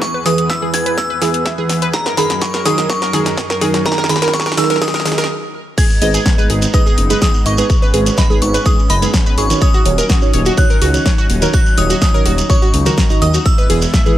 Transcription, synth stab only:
0.26 E3 E4 G#4 B4
0.62 E3 E4 G#4 B4
1.22 E3 E4 G#4 B4
1.58 E3 E4 G#4 B4
2.17 D#3 D#4 G#4 A#4
2.66 D#3 D#4 G#4 A#4
3.14 D#3 D#4 G#4 A#4
3.62 D#3 D#4 G#4 A#4
3.86 D#3 D#4 G#4 A#4
4.10 D#3 D#4 G#4 A#4
4.34 D#3 D#4 G#4 A#4
4.58 D#3 D#4 G#4 A#4
4.82 D#3 D#4 G#4 A#4
5.06 D#3 D#4 G#4 A#4
6.02 G#3 D#4 G#4 B4
6.38 G#3 D#4 G#4 B4
6.74 G#3 D#4 G#4 B4
7.10 G#3 D#4 G#4 B4
7.58 G#3 D#4 G#4 B4
7.94 G#3 D#4 G#4 B4
8.30 G#3 D#4 G#4 B4
8.66 G#3 D#4 G#4 B4
9.02 G#3 D#4 G#4 B4
9.50 D#3 D#4 F#4 C#5
9.86 D#3 D#4 F#4 C#5
10.22 D#3 D#4 F#4 C#5
10.58 D#3 D#4 F#4 C#5
10.94 D#3 D#4 F#4 C#5
11.42 D#3 D#4 F#4 C#5
11.78 D#3 D#4 F#4 C#5
12.14 D#3 D#4 F#4 C#5
12.50 D#3 D#4 F#4 C#5
12.86 D#3 D#4 F#4 A#4
13.10 D#3 D#4 F#4 D#5
13.70 E3 E4 G#4 B4
14.06 E3 E4 G#4 B4

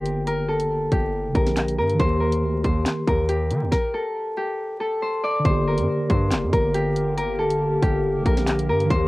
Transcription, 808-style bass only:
Already playing: G1
0.92 G1
1.25 F1
1.35 A#1
1.78 G2
2.00 D#2
2.43 D2
2.64 D#2
3.08 D#2
3.51 D#3
3.62 D#2
5.45 G1
5.78 G2
6.10 G2
6.31 F1
6.43 G2
6.53 G1
7.82 G1
8.15 F1
8.25 A#1
8.69 G2
8.90 D#2

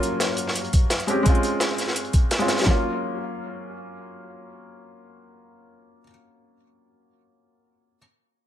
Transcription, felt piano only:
Already playing: F3 F#3 A#3 C#4 F4 F#4
1.07 G#3 C4 C#4 G4
1.23 G#3 C4
1.27 C#4 F4
2.38 G#3 C4 C#4 F4
2.61 F#3 A#3
2.68 C#4 F4

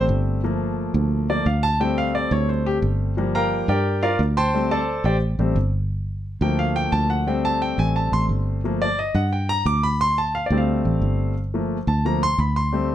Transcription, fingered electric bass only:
0.09 G1
0.94 D2
1.46 D2
2.31 D2
2.82 G1
3.68 G2
4.19 D2
5.04 A1
5.39 A1
5.56 G1
6.41 D2
6.93 D2
7.78 A1
8.12 A1
8.29 G1
9.15 G2
9.65 D2
10.50 D2
10.85 A1
11.02 G1
11.87 D2
12.38 D2

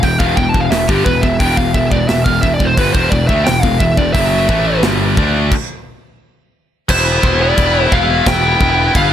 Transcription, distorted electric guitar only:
0.03 E2 B2
0.20 E2 B2
0.38 E2 B2
0.54 E2 B2
0.72 E2 B2
0.89 G2 D3
1.07 E2 B2
1.23 E2 B2
1.40 E2 B2
1.58 E2 B2
1.76 E2 B2
1.92 E2 B2
2.10 E2 B2
2.27 E2 B2
2.44 E2 B2
2.62 E2 B2
2.78 G2 D3
2.95 E2 B2
3.13 E2 B2
3.29 D3 A3
3.46 E2 B2
3.64 E2 B2
3.81 E2 B2
3.98 E2 B2
4.15 F#2 C#3 F#3
4.49 A2 E3 A3
4.83 G2 D3 G3
5.18 D3 A3 D4
6.89 B3 E4
6.96 B3 E4
7.04 B3 E4
7.12 B3 E4
7.20 B3 E4
7.27 B3 E4
7.35 B3 E4
7.42 B3 E4
7.50 B3 E4
7.56 B3 E4
7.65 B3 E4
7.73 B3 E4
7.80 B3 E4
7.87 B3 E4
7.95 B3 E4
8.03 B3 E4
8.10 B3 E4
8.18 B3 E4
8.26 B3 E4
8.33 B3 E4
8.42 B3 E4
8.48 B3 E4
8.56 B3 E4
8.64 B3 E4
8.71 B3 E4
8.78 B3 E4
8.86 B3 E4
8.93 B3 E4
9.02 B3 E4

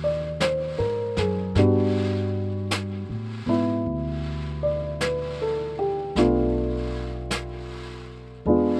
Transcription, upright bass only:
Already playing: D#2
0.79 G#2
1.17 F#2
1.55 G2
3.09 A2
3.46 G#2
3.86 D2
6.15 B1
8.46 E2

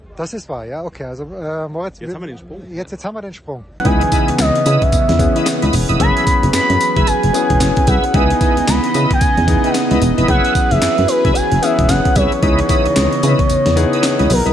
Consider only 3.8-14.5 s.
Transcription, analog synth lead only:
3.86 G#5
4.40 D#5
4.82 E5
6.00 B5
6.54 B5
7.07 G#5
7.88 F#5
8.14 G#5
8.69 B5
9.13 G#5
9.74 F#5
10.28 F#5
10.71 E5
11.08 B4
11.34 G#5
11.62 E5
11.89 F#5
12.16 C#5
14.32 A#4

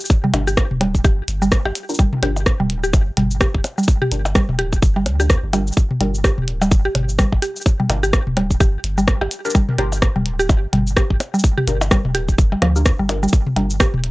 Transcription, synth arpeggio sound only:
0.24 G3
0.47 G4
0.81 G3
1.04 G4
1.42 G3
1.65 G4
1.99 G3
2.23 G4
2.60 G3
2.84 G4
3.17 G3
3.41 G4
3.78 G3
4.02 G4
4.35 G3
4.59 G4
4.96 G3
5.20 G4
5.53 G3
6.01 G3
6.24 G4
6.62 G3
6.85 G4
7.19 G3
7.42 G4
7.80 G3
8.03 G4
8.37 G3
8.60 G4
8.98 G3
9.21 G4
9.55 G3
9.78 G4
10.16 G3
10.39 G4
10.73 G3
10.96 G4
11.34 G3
11.58 G4
11.91 G3
12.15 G4
12.52 G3
12.62 F3
12.99 G3
13.23 G3
13.56 G3
13.80 G4

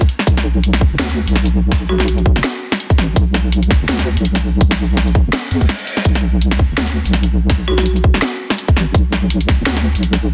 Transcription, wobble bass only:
0.27 B1
0.91 F#1
0.99 D2
1.27 B1
2.36 F#1
2.98 A1
3.16 B1
3.81 F#1
3.89 D2
4.17 B1
5.25 F#1
5.51 E2
5.61 C#2
6.05 B1
6.69 F#1
6.77 D2
7.06 B1
8.14 F#1
8.76 A1
8.94 B1
9.59 F#1
9.67 D2
9.95 B1

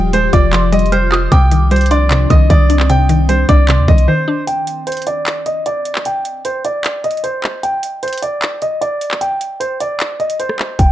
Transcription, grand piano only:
Already playing: G5
0.14 C5
0.33 D5
0.72 D#5
0.92 C5
1.32 G5
1.71 C5
1.91 D5
2.31 D#5
2.50 D5
2.90 G5
3.29 C5
3.49 D5
3.88 D#5
4.08 C5
4.47 G5
4.87 C5
5.07 D5
5.46 D#5
5.66 D5
6.06 G5
6.45 C5
6.65 D5
7.04 D#5
7.24 C5
7.63 G5
8.03 C5
8.22 D5
8.62 D#5
8.81 D5
9.21 G5
9.60 C5
9.80 D5
10.20 D#5
10.40 C5
10.79 G5

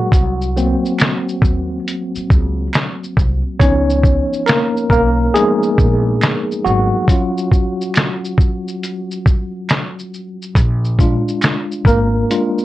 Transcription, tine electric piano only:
Already playing: F#3 G#3 F#4 G#4
0.56 F#3 A#3 C4
3.60 F3 B3 C#4 D#4 C#5
4.46 A#3 A#4
4.91 A#3 A#4
5.34 F3 G#3 B3 D#4 G#4
6.65 F#3 F#4
7.08 F#3 C#4 F4
10.99 G#3 D4 F4
11.87 A#3 A#4
12.30 G#3 D4 F4

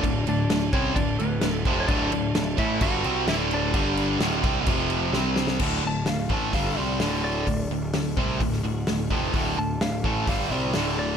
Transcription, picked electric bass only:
0.03 D1
0.26 D1
0.49 D1
0.73 C2
0.95 D1
1.19 D1
1.41 D1
1.65 F1
1.89 D1
2.12 D1
2.36 D1
2.58 A1
2.81 G1
3.05 C2
3.28 D1
3.74 G1
4.20 D1
4.43 C2
4.67 F1
5.13 C2
5.60 D1
5.84 D1
6.07 D1
6.30 A1
6.53 G1
6.78 C2
7.01 D1
7.47 D1
7.70 D1
7.93 D1
8.17 C2
8.40 D1
8.63 D1
8.87 D1
9.10 F1
9.34 D1
9.57 D1
9.80 D1
10.04 A1
10.27 G1
10.50 C2
10.75 D1

